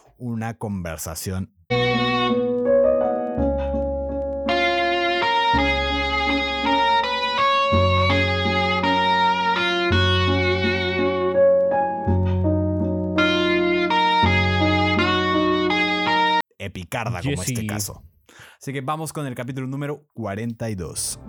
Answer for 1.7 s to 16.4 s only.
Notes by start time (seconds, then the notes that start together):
Already playing: B1 B3 F#4
1.93 B3
2.29 B3
2.65 C#5
2.84 D#5
3.01 F#5
3.37 C#2 C#4
3.73 C#4
4.09 C#4
4.46 C#4 F4
5.22 A#4
5.53 C#2 C#4
5.58 G#4
5.90 C#4
6.27 C#4 G#4
6.63 C#4 A#4
7.03 B4
7.38 C#5
7.71 F#1 F#3
8.09 C#4 G#4
8.45 F#3
8.83 C#4 A#4
9.56 F4
9.90 F#1 F#3 F#4
10.27 C#4
10.64 F#3
10.98 C#4
11.34 C#5
11.71 G#5
12.06 F#1 F#3
12.44 D#4
12.80 F#3
13.16 D#4 F4
13.90 A#4
14.22 F#1 F#3 G#4
14.60 D#4
14.96 F#3 F#4
15.33 D#4
15.70 G#4
16.07 A#4